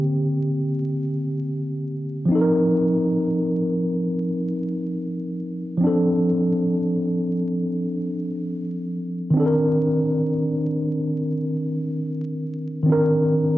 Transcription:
Already playing: D3 A#3 C4 G4
2.25 F3 C4
2.32 D#4 A4
2.41 A#4
5.77 F3 C4
5.84 D4 A4
9.30 D#3 C4
9.37 D4 A4
9.46 A#4
12.83 D#3 C4
12.89 D4 A#4

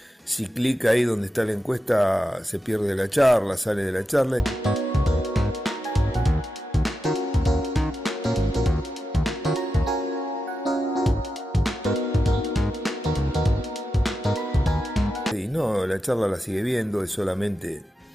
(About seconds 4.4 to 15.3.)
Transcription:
Already playing: B3 D#4 F#4 A#4
4.46 G#2, snare, clap, closed hi-hat
4.64 G#2 B3 D#4 F#4 C#5, closed hi-hat
4.76 closed hi-hat
4.95 C#2, kick, closed hi-hat
5.06 D#2 B3 D#4 F#4 A#4, kick, closed hi-hat
5.25 closed hi-hat
5.36 G#2, kick, snare, closed hi-hat
5.55 closed hi-hat
5.66 A#5, snare, clap, closed hi-hat
5.84 G#5, closed hi-hat
5.95 G#1, kick, closed hi-hat
6.14 A#1 F#5, closed hi-hat
6.25 D#2, kick, closed hi-hat
6.44 closed hi-hat
6.56 closed hi-hat
6.74 D#2, kick, closed hi-hat
6.85 D#3, snare, clap, closed hi-hat
7.04 D#3 C#4 F4 F#4 A#4, closed hi-hat
7.16 closed hi-hat
7.34 D#2, kick, closed hi-hat
7.45 D#2 C#4 F4 F#4 A#4, kick, closed hi-hat
7.65 closed hi-hat
7.76 D#3, kick, snare, closed hi-hat
7.94 closed hi-hat
8.06 snare, clap, closed hi-hat
8.24 A#2 C#4 F4 F#4 A#4, closed hi-hat
8.36 G#1, closed hi-hat
8.54 A#1 C#4 F4 F#4 A#4, closed hi-hat
8.66 D#2, kick, closed hi-hat
8.85 closed hi-hat
8.96 closed hi-hat
9.15 D#2, kick, closed hi-hat
9.26 D#3, snare, clap, closed hi-hat
9.45 D#3 C#4 F4 F#4 C#5, closed hi-hat
9.56 A#5, closed hi-hat
9.74 D#2, kick, closed hi-hat
9.86 C#4 F4 F#4 A#4 G#5
10.47 F#5
10.65 C#4 F4 F#4 A#4 D#5
10.95 C#4 F4 F#4 A#4
11.06 G#1, kick, closed hi-hat
11.25 closed hi-hat
11.36 closed hi-hat
11.55 G#1, kick, closed hi-hat
11.66 G#2, snare, clap, closed hi-hat
11.84 G#2 B3 D#4 F#4 A#4, closed hi-hat
11.96 closed hi-hat
12.14 G#1, kick, closed hi-hat
12.26 G#1 A#3 D#4 F#4 A#4, kick, closed hi-hat
12.33 B3
12.45 closed hi-hat
12.56 G#2, kick, snare, closed hi-hat
12.74 closed hi-hat
12.85 snare, clap, closed hi-hat
13.04 D#2 B3 D#4 F#4 A#4, closed hi-hat
13.15 C#2, closed hi-hat
13.34 D#2 B3 D#4 F#4 A#4, closed hi-hat
13.45 G#1, kick, closed hi-hat
13.64 closed hi-hat
13.76 closed hi-hat
13.94 G#1, kick, closed hi-hat
14.06 G#2, snare, clap, closed hi-hat
14.24 G#2 B3 D#4 F#4 A#4, closed hi-hat
14.36 B5, closed hi-hat
14.54 C#2, kick, closed hi-hat
14.66 D#2 B3 D#4 F#4 A#4 G#5, kick, closed hi-hat
14.85 closed hi-hat
14.96 G#2, kick, snare, closed hi-hat
15.15 F#5, closed hi-hat
15.26 G#5, snare, clap, closed hi-hat

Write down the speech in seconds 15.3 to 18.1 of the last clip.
y no, la charla la sigue viendo, es solamente